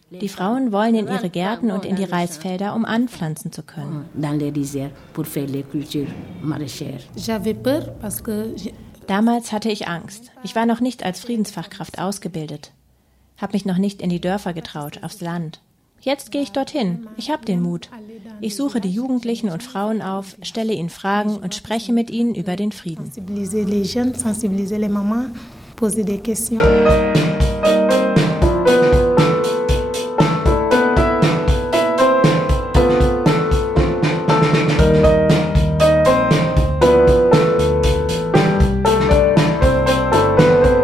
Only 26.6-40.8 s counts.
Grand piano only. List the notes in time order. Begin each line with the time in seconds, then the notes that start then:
Already playing: A4
26.60 G3 A#3 D#4 A#4
26.85 D#5
26.89 D#4
27.63 G3 A#3 D#4 D#5
27.89 C4 C5
28.41 F3 D4 E4
28.65 B3 B4
29.17 A3 A4
30.18 A3 A4
30.46 A3 D4 E4
30.71 B3 B4
30.97 E4 E5
31.73 E4 E5
31.98 C4 C5
32.75 A3 B3 C4 F4 B4
33.26 A3 A4
33.75 A3 C4 F4
34.30 A3 A4
34.78 G3 A#3 D#4 A#4
35.03 D#4 D#5
35.80 D#4 D#5
36.06 C4 C5
36.81 F3 B3 D4 E4 B4
37.31 A3 A4
38.34 G3 G4
38.85 A3 A4
39.09 D4 D5
39.35 A3 D4 E4
39.61 C4 C5
39.86 C4 C5
40.12 A3 D4 E4 A4
40.37 B3 B4
40.62 C4 C5